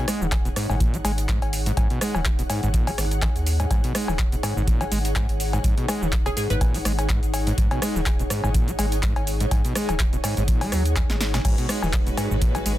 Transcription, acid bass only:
0.08 0.23 G#3 medium
0.21 0.27 D#3 loud
0.45 0.49 B2 medium
0.56 0.67 G#2 medium
0.69 0.75 G#2 loud
0.80 0.95 A#2 medium
0.94 0.97 G#3 medium
1.04 1.12 G#3 medium
1.29 1.40 G#2 loud
1.66 1.72 G#2 loud
1.77 1.88 G#2 medium
1.91 2.00 B2 medium
2.02 2.16 G#3 medium
2.15 2.21 D#3 loud
2.39 2.43 B2 medium
2.50 2.61 G#2 medium
2.63 2.69 G#2 loud
2.74 2.89 A#2 medium
2.87 2.91 G#3 medium
2.98 3.05 G#1 medium
3.22 3.30 D#3 loud
3.60 3.66 G#2 medium
3.71 3.82 G#2 medium
3.84 3.93 B2 medium
3.95 4.10 G#3 medium
4.08 4.14 D#3 loud
4.32 4.36 B2 medium
4.43 4.54 G#2 medium
4.57 4.63 G#2 loud
4.67 4.82 A#2 medium
4.81 4.84 G#3 medium
4.91 4.99 G#3 medium
5.16 5.27 G#2 loud
5.53 5.59 G#2 loud
5.64 5.75 G#2 medium
5.77 5.86 B2 medium
5.88 6.03 G#3 medium
6.02 6.08 D#3 loud
6.26 6.30 B2 medium
6.37 6.48 G#2 medium
6.50 6.56 G#2 loud
6.61 6.76 A#2 medium
6.75 6.78 G#3 medium
6.85 6.93 G#3 medium
7.10 7.21 G#2 loud
7.47 7.53 G#2 loud
7.58 7.69 G#2 medium
7.71 7.80 B2 medium
7.82 7.97 G#3 medium
7.95 8.01 D#3 loud
8.20 8.23 B2 medium
8.30 8.41 G#2 medium
8.44 8.50 G#2 loud
8.55 8.69 A#2 medium
8.68 8.71 G#3 medium
8.79 8.86 G#3 medium
9.03 9.14 G#2 loud
9.41 9.46 G#2 loud
9.52 9.62 G#2 medium
9.65 9.74 B2 medium
9.76 9.90 G#3 medium
9.89 9.95 D#3 loud
10.13 10.17 B2 medium
10.24 10.35 G#2 medium
10.37 10.43 G#2 loud
10.48 10.63 A#2 medium
10.62 10.74 G#3 medium
10.72 10.83 F#3 loud
10.97 11.01 G#2 medium
11.10 11.16 G#3 medium
11.34 11.40 B2 loud
11.45 11.56 G#2 medium
11.58 11.67 B2 medium
11.69 11.84 G#3 medium
11.82 11.88 D#3 loud
12.07 12.10 B2 medium
12.18 12.29 G#2 medium
12.31 12.37 G#2 loud
12.42 12.57 A#2 medium
12.55 12.59 G#3 medium
12.66 12.73 G#3 medium

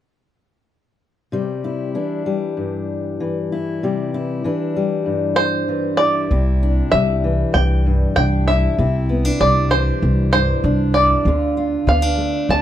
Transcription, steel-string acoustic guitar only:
1.32 1.95 C3 medium
1.32 2.26 G3 soft
1.64 3.52 E4 soft
1.95 3.20 E3 soft
1.95 3.86 D4 soft
2.26 3.83 G3 soft
2.57 3.78 G2 soft
3.20 4.44 E3 medium
3.52 4.13 E4 soft
3.83 4.45 C3 medium
3.83 4.75 G3 soft
4.14 5.99 E4 medium
4.44 5.67 E3 medium
4.44 6.27 D4 soft
4.76 6.93 G3 soft
5.06 6.26 G2 soft
5.69 6.27 E3 medium
6.00 6.30 E4 medium
6.31 7.24 C3 medium
6.31 8.47 E4 medium
6.63 8.17 D4 medium
6.94 9.39 G3 soft
7.24 8.75 E3 medium
7.86 8.75 G2 medium
8.18 8.81 D4 medium
8.48 8.78 E4 medium
8.78 9.71 C3 medium
8.78 10.94 E4 medium
9.09 9.25 B3 soft
9.25 10.64 D4 soft
9.40 11.26 G3 medium
9.71 11.22 E3 medium
10.33 11.22 G2 medium
10.65 11.87 D4 medium
10.96 11.26 E4 medium
11.27 12.61 D3 medium
11.27 11.56 F4 medium
11.57 12.61 F4 medium
11.88 12.02 B3 medium
12.02 12.61 D4 soft
12.17 12.61 A3 medium

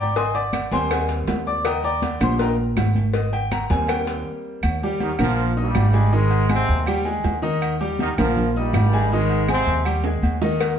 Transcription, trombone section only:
5.02 5.11 D#3 medium
5.02 5.10 D#4 medium
5.21 5.55 F3 loud
5.21 5.55 F4 medium
5.59 6.10 G2 medium
5.59 6.10 G3 loud
6.15 6.51 G#2 medium
6.15 6.51 G#3 loud
6.51 6.86 C3 medium
6.51 6.85 C4 loud
8.01 8.09 D#3 loud
8.01 8.09 D#4 medium
8.20 8.54 F3 loud
8.20 8.54 F4 medium
8.57 9.12 G2 medium
8.57 9.12 G3 medium
9.12 9.50 G#2 medium
9.12 9.49 G#3 loud
9.51 9.84 C3 loud
9.51 9.84 C4 loud

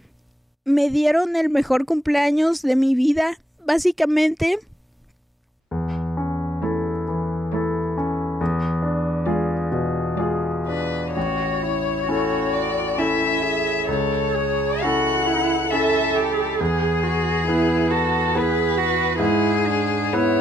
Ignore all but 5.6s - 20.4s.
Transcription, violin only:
6.62 7.31 C#5 soft
7.52 8.19 C#5 soft
9.26 9.94 D5 soft
10.17 10.63 D5 soft
10.67 11.12 B4 soft
11.14 12.55 C#5 soft
12.53 13.00 D5 soft
12.98 13.87 E5 soft
13.88 14.83 C#5 medium
14.82 15.72 F#5 medium
15.71 16.17 E5 soft
16.16 16.60 G4 soft
16.60 17.92 G#4 medium
17.90 18.38 A4 medium
18.37 19.18 B4 medium
19.19 20.14 G#4 medium
20.13 20.40 C#5 medium

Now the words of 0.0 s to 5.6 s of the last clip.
Me dieron el mejor cumpleaños de mi vida, básicamente.